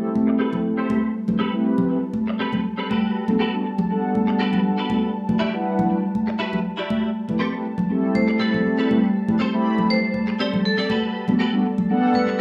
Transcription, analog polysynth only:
Already playing: A3 C4 E4 G4 A4
0.90 A3 C4 E4 G4 B4
1.28 A3 C4 E4 G4 B4
1.53 A3 C4 E4 G4 B4
1.90 A3 C4 E4 G4 B4
3.28 G3 B3 D4 F#4 A4
3.53 G3 B3 D4 F#4 A4
3.89 G3 B3 D4 A4 F#5
4.90 G3 B3 D4 F#4 A4
5.28 G3 D4 E4 F#4 B4
5.53 G3 D4 E4 B4 F#5
5.90 G3 D4 E4 F#4 B4
7.28 A3 C4 E4 G4 B4
7.53 A3 C4 E4 G4 B4
7.89 A3 C4 E4 G4 A4
8.90 A3 C4 E4 G4 B4
9.28 A3 C4 E4 G4 B4
9.53 A3 C4 E4 G4 B5
9.90 A3 C4 E4 G4 B4
11.28 G3 B3 D4 F#4 A4
11.53 G3 B3 D4 F#4 A4
11.89 G3 B3 D4 A4 F#5

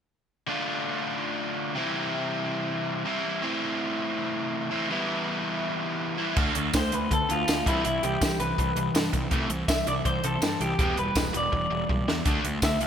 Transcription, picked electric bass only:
6.37 D2
6.56 D2
6.74 D2
6.94 D2
7.11 D2
7.31 D2
7.48 D2
7.67 C2
7.86 C2
8.03 C2
8.22 C2
8.40 C2
8.58 C2
8.76 C2
8.95 G2
9.13 C2
9.32 C2
9.50 C2
9.68 C2
9.87 C2
10.05 C2
10.24 C2
10.42 G2
10.60 C2
10.79 E1
10.97 E1
11.16 E1
11.34 E1
11.53 E1
11.70 E1
11.90 B1
12.08 E2
12.26 D2
12.44 D2
12.63 D2
12.81 D2

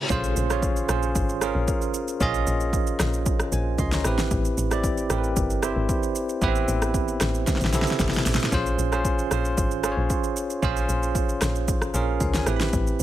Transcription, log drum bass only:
0.10 A#1
0.36 A#1
0.89 A#1
1.15 G#1
1.55 A#1
2.21 A#1
2.47 A#1
3.00 A#1
3.52 A#1
3.78 C#2
4.05 A1
4.31 A1
4.58 A1
5.10 A1
5.37 G1
5.76 G#1
6.42 A1
6.68 A1
7.21 A1
7.61 A1
7.73 A#1
8.00 G1
8.26 A1
8.52 A#1
8.78 A#1
9.31 A#1
9.58 G#1
9.97 A#1
10.63 A#1
10.89 A#1
11.41 A#1
11.94 A#1
12.21 C#2
12.47 A1
12.73 A1
13.00 A1

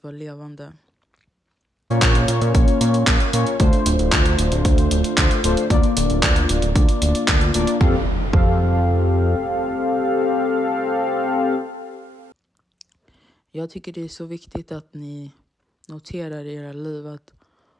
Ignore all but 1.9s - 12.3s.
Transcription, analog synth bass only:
1.90 A#2
2.02 A#1
2.28 A#2
2.42 A#2
2.55 A#1
2.81 A#2
3.07 A#1
3.33 A#2
3.60 D2
3.86 D1
3.99 D1
4.12 D2
4.39 D1
4.52 D1
4.65 D2
4.91 D1
5.18 D2
5.44 D1
5.70 D2
5.97 D1
6.10 D1
6.23 D2
6.49 D1
6.63 D1
6.76 D2
7.02 D1
7.28 D2
7.55 D1
7.81 F2
8.33 F2

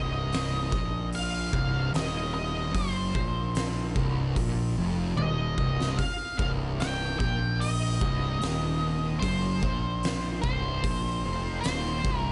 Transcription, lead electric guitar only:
Already playing: D#5
1.15 F5
1.96 D#5
2.34 D#5
2.75 C5
5.17 D#5
5.99 F5
6.38 F5
6.80 G5
7.19 G5
7.60 D#5
9.20 C5
10.42 C5
11.61 C5
12.18 A#4

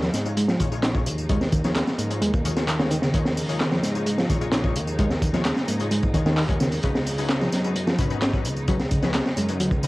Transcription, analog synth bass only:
Already playing: D#2
0.14 G#2
0.60 A#1
1.06 D#2
1.98 G#2
2.22 D#2
3.14 D#2
3.83 G#2
4.29 A#1
4.76 D#2
5.68 G#2
6.14 C#2
6.26 D#2
6.84 C#2
7.52 F#2
7.99 G#1
8.45 C#2
9.37 F#2
9.60 C#2

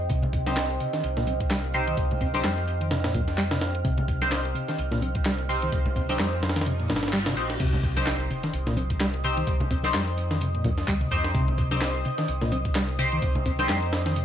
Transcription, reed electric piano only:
0.10 C3
0.80 C3
0.93 D#3
1.17 A#2
1.27 C4
1.51 G3
1.74 C3
1.88 D#3
2.21 C4
2.44 G3
2.81 D#3
2.91 C3
3.05 A#2
3.15 A#2
3.38 G3
3.51 C3
3.85 C3
4.55 C3
4.68 D#3
4.92 A#2
5.02 C4
5.26 G3
5.49 C3
5.63 D#3
5.97 C4
6.20 G3
6.56 D#3
6.66 C3
6.80 A#2
6.90 A#2
7.13 G3
7.26 C3
7.60 C3
8.30 C3
8.43 D#3
8.67 A#2
8.77 C4
9.00 G3
9.24 C3
9.37 D#3
9.71 C4
9.94 G3
10.31 D#3
10.41 C3
10.54 A#2
10.65 A#2
10.88 G3
11.01 C3
11.35 C3
12.05 C3
12.18 D#3
12.42 A#2
12.52 C4
12.75 G3
12.99 C3
13.13 D#3
13.46 C4
13.69 G3
14.06 D#3
14.16 C3

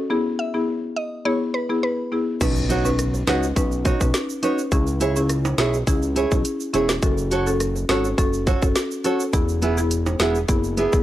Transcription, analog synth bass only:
2.41 B1
3.28 C#2
3.56 B1
4.01 B1
4.72 C#2
5.58 B1
5.87 C#2
6.32 B1
6.74 E1
7.03 F#1
7.89 G#1
8.18 F#1
8.63 F#1
9.33 E1
10.20 E1
10.49 F#1
10.93 E1

